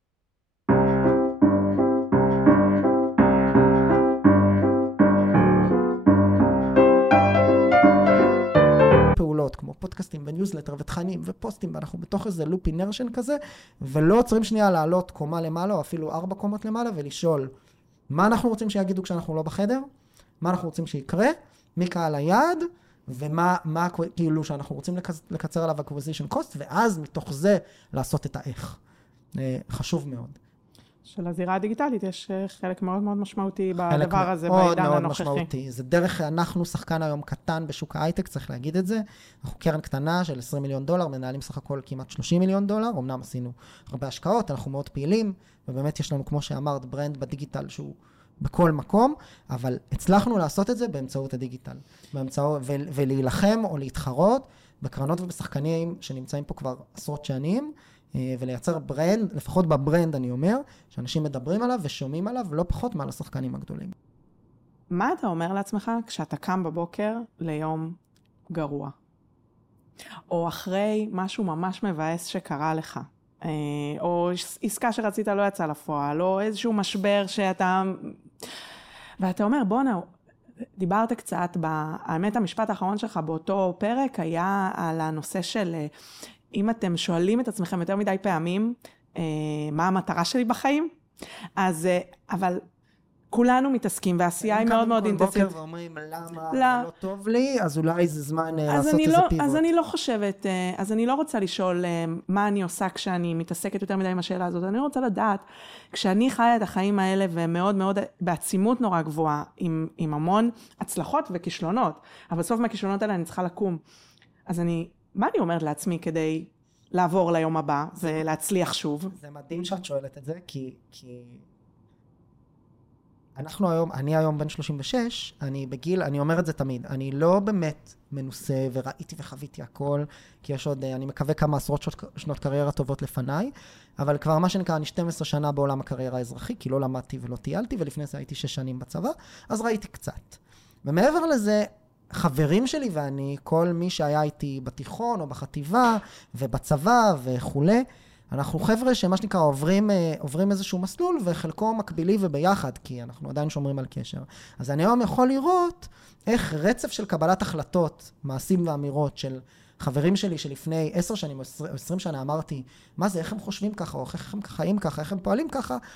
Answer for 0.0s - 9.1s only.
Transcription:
0.69 0.99 C2 soft
0.69 0.99 C3 medium
1.04 1.24 C4 soft
1.04 1.24 E4 soft
1.04 1.24 G4 soft
1.41 1.71 G1 soft
1.41 1.71 G2 soft
1.78 1.97 C4 soft
1.78 1.97 E4 soft
1.78 1.97 G4 soft
2.12 2.40 C2 soft
2.12 2.40 C3 medium
2.46 2.75 G1 medium
2.46 2.75 G2 medium
2.83 3.02 C4 soft
2.83 3.03 E4 soft
2.83 3.03 G4 soft
3.18 3.47 C2 medium
3.18 3.47 C3 medium
3.55 3.85 C2 medium
3.55 3.85 C3 medium
3.89 4.09 C4 soft
3.89 4.09 E4 soft
3.89 4.10 G4 medium
4.24 4.55 G1 medium
4.24 4.56 G2 medium
4.62 4.82 C4 soft
4.62 4.82 E4 soft
4.62 4.82 G4 soft
4.99 5.27 G1 medium
4.99 5.27 G2 medium
5.34 5.62 D1 medium
5.34 5.62 D2 medium
5.71 5.90 B3 soft
5.71 5.90 F4 soft
5.71 5.90 G#4 soft
6.06 6.35 G1 medium
6.06 6.34 G2 medium
6.40 6.71 C2 soft
6.40 6.70 C3 soft
6.76 6.96 G3 soft
6.76 6.96 C4 soft
6.76 6.96 E4 soft
6.76 7.10 G4 soft
6.76 7.12 C5 medium
7.11 7.42 G1 medium
7.11 7.42 G2 soft
7.11 7.33 E5 medium
7.11 7.35 G5 medium
7.34 7.70 C5 medium
7.34 7.71 E5 medium
7.47 7.67 G3 soft
7.47 7.68 C4 soft
7.47 7.68 E4 soft
7.72 8.05 D5 medium
7.72 8.07 F5 medium
7.83 8.14 G1 medium
7.83 8.14 G2 medium
8.06 8.52 C5 medium
8.06 8.55 E5 medium
8.19 8.39 G3 soft
8.19 8.39 B3 soft
8.19 8.39 F4 soft
8.55 8.86 D2 soft
8.55 8.85 D3 medium
8.55 8.78 B4 medium
8.55 8.79 D5 medium
8.79 8.91 A4 medium
8.79 8.91 C5 medium
8.91 9.15 D#1 medium
8.91 9.15 D#2 medium
8.91 9.15 G4 soft
8.91 9.15 B4 medium

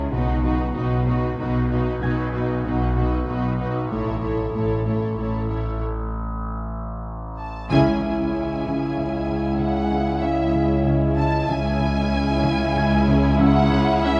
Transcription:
0.00 1.09 C#6 soft
0.00 1.09 A6 medium
0.12 0.69 B1 medium
0.12 3.92 B1 medium
0.12 0.32 B2 medium
0.12 0.69 B2 medium
0.12 0.44 D#4 medium
0.12 0.43 F#4 medium
0.12 0.41 B4 soft
0.43 0.64 B2 soft
0.43 0.75 D#4 soft
0.43 0.75 F#4 soft
0.43 0.74 B4 soft
0.75 1.32 B1 medium
0.75 1.32 B2 medium
0.75 0.95 B3 soft
0.75 1.06 D#4 soft
0.75 1.06 F#4 medium
0.75 1.07 B4 soft
1.07 1.27 B2 medium
1.07 1.37 D#4 soft
1.07 1.37 F#4 soft
1.07 1.38 B4 soft
1.38 1.95 B1 medium
1.38 1.95 B2 medium
1.38 1.58 B2 soft
1.38 1.69 D#4 soft
1.38 1.69 F#4 soft
1.38 1.70 B4 medium
1.70 1.90 B2 soft
1.70 2.01 D#4 soft
1.70 2.02 F#4 soft
1.70 2.01 B4 soft
2.02 2.58 B1 medium
2.02 2.58 B2 medium
2.02 2.21 B2 medium
2.02 2.32 D#4 medium
2.02 2.32 F#4 soft
2.02 2.33 B4 medium
2.02 3.95 G#5 soft
2.02 3.95 G#6 medium
2.33 2.53 B2 soft
2.33 2.64 D#4 soft
2.33 2.63 F#4 soft
2.33 2.64 B4 soft
2.64 3.22 B1 medium
2.64 3.21 B2 medium
2.64 2.85 B3 soft
2.64 2.96 D#4 soft
2.64 2.96 F#4 soft
2.64 2.96 B4 soft
2.97 3.16 B2 medium
2.97 3.27 D#4 soft
2.97 3.27 F#4 soft
2.97 3.27 B4 soft
3.28 3.85 B1 medium
3.28 3.47 B2 soft
3.28 3.84 B2 medium
3.28 3.58 D#4 soft
3.28 3.59 F#4 soft
3.28 3.58 B4 medium
3.59 3.79 B2 soft
3.59 3.91 D#4 soft
3.59 3.91 F#4 soft
3.59 3.91 B4 soft
3.91 4.48 A1 medium
3.91 7.71 A1 medium
3.91 4.10 A2 medium
3.91 4.48 A2 medium
3.91 4.22 E4 soft
3.91 4.22 A4 soft
3.91 4.21 C#5 soft
4.22 4.42 A2 soft
4.22 4.53 E4 soft
4.22 4.54 A4 soft
4.22 4.54 C#5 soft
4.54 5.11 A1 soft
4.54 5.11 A2 soft
4.54 4.74 A3 soft
4.54 4.85 E4 soft
4.54 4.86 A4 soft
4.54 4.85 C#5 soft
4.86 5.05 A2 soft
4.86 5.16 E4 soft
4.86 5.18 A4 soft
4.86 5.16 C#5 soft
5.17 5.74 A1 soft
5.17 5.37 A2 soft
5.17 5.74 A2 soft
5.17 5.48 E4 soft
5.17 5.49 A4 soft
5.17 5.48 C#5 soft
5.49 5.68 A2 soft
5.49 5.80 E4 soft
5.49 5.81 A4 soft
5.49 5.80 C#5 soft
7.38 7.68 A5 soft
7.70 11.45 C#2 medium
7.70 11.46 C#2 medium
7.70 7.89 C#3 medium
7.70 8.61 C#3 medium
7.70 11.46 G#3 medium
7.70 11.45 C#4 soft
7.70 11.45 E4 soft
7.70 11.46 E4 medium
7.70 11.46 G#4 medium
7.70 11.46 E5 soft
7.70 9.56 G#5 medium
8.02 8.21 C#3 soft
8.33 8.52 C#4 soft
8.33 12.25 C#7 soft
8.65 8.84 C#3 medium
8.97 9.16 C#3 soft
9.28 9.47 C#3 soft
9.59 9.79 C#3 medium
9.59 10.23 F#5 medium
9.91 10.10 C#3 soft
10.23 10.42 C#4 soft
10.23 10.87 E5 medium
10.54 10.73 C#3 medium
10.86 11.05 C#3 soft
11.18 11.37 C#3 soft
11.18 11.47 A5 medium
11.49 14.19 C#2 medium
11.49 11.68 C#3 medium
11.49 14.19 G#3 medium
11.49 14.19 C#4 medium
11.49 14.19 E4 medium
11.49 14.19 G#4 medium
11.49 14.19 E5 medium
11.49 13.39 G#5 medium
11.81 12.00 C#3 soft
12.13 12.32 C#4 medium
12.44 12.63 C#3 medium
12.76 12.95 C#3 medium
12.76 14.19 G#6 medium
13.07 13.26 C#3 medium
13.39 13.58 C#3 medium
13.39 14.02 F#5 loud
13.39 14.19 E6 medium
13.71 13.90 C#3 medium
14.03 14.19 C#4 medium
14.03 14.19 E5 medium

